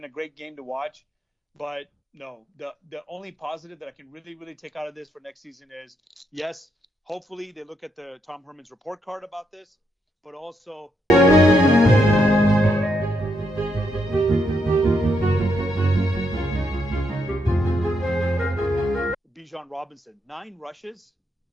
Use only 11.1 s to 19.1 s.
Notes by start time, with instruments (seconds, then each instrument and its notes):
Already playing: viola section A#4, clarinet C#5, oboe G#5, violin section G#5
11.10 double bass section F#1, cello section F3, french horn section C#4, violin section G#4 C#5, flute section C#5
11.28 double bass section F#1, cello section F#3, french horn section D#4, viola section G#4, violin section C#5 D#5, flute section D#5
11.48 double bass section F#1, violin section F#4
11.57 cello section F3, french horn section C#4, flute section C#5, violin section C#5
11.66 cello section C#3, french horn section A#3, flute section A#4, violin section A#4
11.85 double bass section G#1, timpani G#2, cello section C3, french horn section G#3, flute section G#4, violin section G#4 C5, clarinet C5, viola section C5, oboe G#5
12.06 double bass section G#1, violin section D#4
12.25 double bass section G#1, violin section G#4
12.44 double bass section G#1, violin section C5, clarinet C5
12.63 double bass section G#1, violin section D#4, clarinet C#5
12.83 clarinet D#5
13.01 double bass section G#1, cello section G#2, viola section G#4, violin section C5 D#5
13.19 double bass section G#1, cello section G#2, viola section G4
13.38 double bass section G#1, cello section G#2, viola section G#4
13.56 double bass section G#1, cello section G#2, viola section G#4
13.74 double bass section G#1, cello section G#2, viola section G4
13.92 double bass section G#1, cello section G#2, viola section G#4
14.11 double bass section D#2, cello section D#2, viola section G4, violin section A#4
14.29 cello section D#2, double bass section D#2, viola section F4
14.47 cello section D#2, double bass section D#2, viola section G4
14.65 cello section D#2, double bass section D#2, viola section G4
14.84 cello section D#2, double bass section D#2, viola section F4
15.02 cello section D#2, double bass section D#2, viola section G4
15.20 double bass section F#1, cello section F#2, viola section F#4, violin section C#5
15.39 double bass section F#1, cello section F#2, viola section F4
15.57 double bass section F#1, cello section F#2, viola section F#4
15.76 double bass section F#1, cello section F#2, viola section F#4
15.95 double bass section F#1, cello section F#2, viola section F4
16.13 double bass section F#1, cello section F#2, viola section F#4
16.33 cello section C#2, double bass section C#2, viola section F4, violin section G#4
16.52 double bass section C#2, cello section C#2, viola section D#4
16.71 double bass section C#2, cello section C#2, viola section F4
16.90 cello section C#2, double bass section C#2, viola section F4
17.09 cello section C#2, double bass section C#2, viola section D#4
17.28 cello section C#2, double bass section C#2, viola section F4, clarinet G4
17.46 timpani F2, double bass section F2, viola section C4, clarinet F4, violin section F4 G#5, cello section G#4
17.64 viola section C4, violin section F4 G#5
17.83 viola section C4, violin section F4 G#5, clarinet G#4
18.01 double bass section F2, viola section C4, violin section F4 G#5, clarinet C5
18.21 viola section C4, violin section F4 G#5
18.39 viola section C4, violin section F4 G#5, clarinet A#4
18.56 double bass section C#2, viola section C#4, violin section F4 G#5, cello section F4, clarinet G#4
18.76 viola section C#4, violin section F4 G#5
18.94 viola section C#4, violin section F4 G#5, clarinet A#4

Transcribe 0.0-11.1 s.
a great game to watch. But no, the the only positive that I can really really take out of this for next season is yes, hopefully they look at the Tom Herman's report card about this, but also